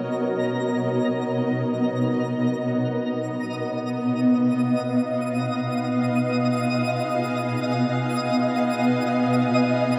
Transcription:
Already playing: ambient pad B3 F#4 A#4 C#5 D#5, synth texture A#4 A#5
2.94 synth texture D#5 D#6
3.55 ambient pad B4 F5
5.46 ambient pad G#5

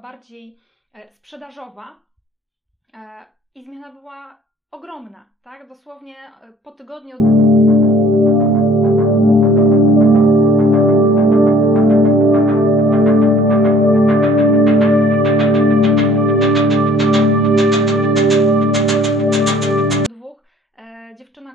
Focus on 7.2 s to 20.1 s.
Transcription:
Already playing: ambient pad A3 D4 G4 C5 F5, synth texture D5
7.24 shaker
7.39 shaker
7.68 shaker
7.82 shaker
8.26 shaker
8.40 shaker
8.55 shaker
8.84 shaker
8.98 shaker
9.42 shaker
9.57 shaker
9.71 shaker
10.00 shaker
10.15 shaker
10.59 shaker
10.73 shaker
10.88 shaker
11.17 shaker
11.31 shaker
11.46 shaker
11.75 shaker
11.90 shaker
12.05 shaker
12.34 shaker
12.48 shaker
12.92 shaker
13.06 shaker
13.21 shaker
13.50 shaker
13.65 shaker
14.09 shaker
14.23 shaker
14.38 shaker
14.67 shaker
14.81 shaker
15.25 shaker
15.39 shaker
15.54 shaker
15.83 shaker
15.98 shaker
16.41 shaker
16.56 shaker
16.71 shaker
17.00 shaker
17.14 shaker
17.58 shaker
17.72 shaker
17.87 shaker
18.16 shaker
18.30 shaker
18.74 shaker
18.89 shaker
19.04 shaker
19.33 shaker
19.47 shaker
19.62 shaker
19.91 shaker

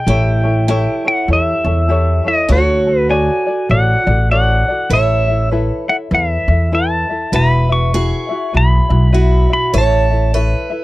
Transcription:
Already playing: pedal steel guitar G5
0.07 upright bass A1, ukulele E4 G4 A4 C#5, steel-string acoustic guitar E4
0.43 ukulele E4 A4 C#5
0.68 steel-string acoustic guitar E4, ukulele E4 G4 A4 C#5
1.05 ukulele E4 A4 C#5, pedal steel guitar F#5
1.28 upright bass E2, ukulele E4 G4 A4 C#5
1.33 pedal steel guitar E5
1.64 upright bass E2, ukulele E4 A4 C#5
1.89 ukulele E4 G4 A4 C#5
2.24 ukulele E4 A4 C#5, pedal steel guitar D#5
2.49 upright bass D2, steel-string acoustic guitar F#4, ukulele F#4 A4 C#5, pedal steel guitar C#5
2.87 ukulele F#4 A4
2.99 pedal steel guitar B4
3.09 ukulele F#4 A4 C#5 D5, pedal steel guitar G#5
3.47 ukulele F#4 A4 D5
3.69 upright bass A1, ukulele F#4 A4 C#5 D5, pedal steel guitar F#5
4.07 upright bass A1, steel-string acoustic guitar E4, ukulele F#4 A4 D5
4.31 ukulele F#4 A4 C#5 D5, pedal steel guitar F#5
4.68 ukulele F#4 A4 D5
4.90 upright bass A1, ukulele E4 A4 B4 E5, steel-string acoustic guitar C#5, pedal steel guitar E5
5.28 ukulele E4 A4 E5
5.51 ukulele E4 A4 B4 E5
5.88 ukulele E4 A4 E5, pedal steel guitar F#5
6.11 upright bass E2, ukulele E4 A4 B4 E5, pedal steel guitar E5
6.48 upright bass E2, ukulele E4 A4 E5
6.72 ukulele E4 A4 B4 E5, pedal steel guitar A5
7.09 ukulele E4 A4 E5
7.32 upright bass E1, ukulele E4 F#4 B4 E5, steel-string acoustic guitar B4, pedal steel guitar B5
7.69 ukulele E4 F#4 E5, pedal steel guitar C#6
7.93 ukulele E4 F#4 B4 E5, steel-string acoustic guitar G#4
8.29 ukulele E4 F#4 E5
8.53 upright bass B1, ukulele E4 F#4 B4 E5
8.57 pedal steel guitar B5
8.89 upright bass B1, ukulele E4 F#4 E5
9.12 ukulele E4 F#4 B4 E5, steel-string acoustic guitar F#4
9.50 ukulele E4 F#4 E5, pedal steel guitar B5
9.73 upright bass A1, ukulele E4 A4 C#5 E5, steel-string acoustic guitar C#5
9.78 pedal steel guitar A5
10.10 ukulele E4 A4 E5
10.34 ukulele E4 A4 C#5 E5, steel-string acoustic guitar B4
10.70 ukulele E4 A4 E5

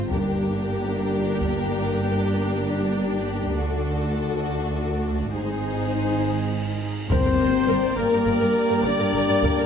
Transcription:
Already playing: double bass section G#1, cello section G#2, french horn section F4
0.10 double bass section G1, cello section G2, french horn section A#3 G4, viola section D4, violin section G4 A#4, taiko
1.41 taiko
3.57 cello section D2, double bass section D2, french horn section A3 F#4, violin section F#4 A4, cymbal swell
5.34 double bass section G#1, cello section G#2, french horn section C4 G#4, viola section D#4, violin section G#4 C5
7.10 double bass section G1, timpani G2, cello section G2, trombone section G3 A#3, woodwind section A#3 D4 G4 G5, french horn section C4, violin section A#4 C5 D5, viola section A#4, trumpet C5, flute section C5, taiko, impact
7.25 cello section G2, viola section A#4
7.40 double bass section G1, cello section G2, viola section A#4
7.68 double bass section G1, cello section G2, viola section A#4
7.97 double bass section G1, cello section G2, french horn section A#3, viola section A#4, flute section A#4, trumpet A#4, violin section A#4
8.12 cello section G2, viola section A#4
8.25 double bass section G1, cello section G2, viola section A#4
8.40 cello section G2, viola section A#4
8.69 cello section G2, viola section A#4
8.83 double bass section G1, cello section G2, french horn section D4, viola section A#4, flute section D5, violin section D5, trumpet D5
8.99 cello section G2, viola section A#4
9.13 double bass section G1, cello section G2, viola section A#4
9.28 cello section G2, viola section A#4
9.43 double bass section G1, cello section G2, viola section A#4, taiko
9.57 cello section G2, viola section A#4

